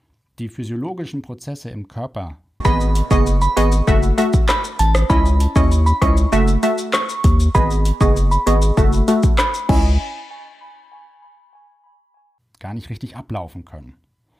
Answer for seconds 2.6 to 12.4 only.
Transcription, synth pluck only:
\new Staff \with { instrumentName = "Synth pluck" } { \time 4/4 \key fis \dorian \tempo 4 = 98 <b gis' dis''>16 r8 <b gis' dis''>16 r8 <b gis' dis''>16 r16 <a fis' e''>8 <a fis' e''>16 r4 r16 | <cis' e' dis''>16 r8 <cis' e' dis''>16 r8 <cis' e' dis''>16 r16 <a fis' e''>8 <a fis' e''>16 r4 r16 | <b gis' dis''>16 r8 <b gis' dis''>16 r8 <b gis' dis''>16 r16 <a fis' e''>8 <a fis' e''>16 r8. <cis' e' dis''>8 | r1 | }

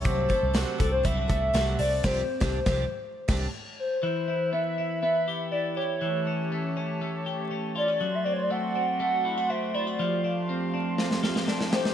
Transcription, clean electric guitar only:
\new Staff \with { instrumentName = "Clean electric guitar" } { \time 4/4 \key c \major \tempo 4 = 121 a8 a8 fis'8 c'8 e'16 fis'16 a8 fis'8 c'8 | r1 | e8 e'8 b8 e'8 b8 g'8 e'8 g'8 | e8 cis'8 a8 cis'8 a8 g'8 cis'8 f'16 g'16 |
fis8 c'8 a8 c'8 a8 e'16 fis'16 c'8 e'16 fis'16 | f8 d'8 c'8 d'8 c'8 f'16 g'16 d'8 g'8 | }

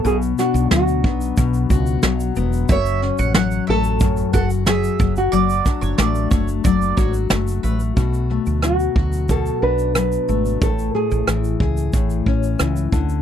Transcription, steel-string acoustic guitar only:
\new Staff \with { instrumentName = "Steel-string acoustic guitar" } { \time 4/4 \key b \dorian \tempo 4 = 91 b,8 d'8 fis8 b8 b,8 fis'8 fis8 b8 | fis,8 cis'8 fis8 a8 fis,8 fis'8 fis8 fis8 | fis8 d'8 a8 a8 fis8 fis'8 a8 a8 | <b, fis'>8 a8 fis8 fis'8 b,8 d'8 fis8 a8 |
a,8 a8 e8 gis'8 a,8 cis'8 e8 d8 | }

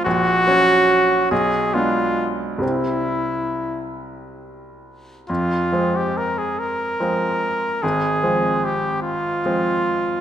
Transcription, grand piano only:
\new Staff \with { instrumentName = "Grand piano" } { \clef bass \time 6/8 \key f \minor \tempo 4. = 47 bes,,8 <ges des'>4 b,,8 <gis b d'>4 | <c, g c'>2. | f,8 <f aes c'>4. <f aes c'>4 | aes,,8 <f aes c'>4. <f aes c'>4 | }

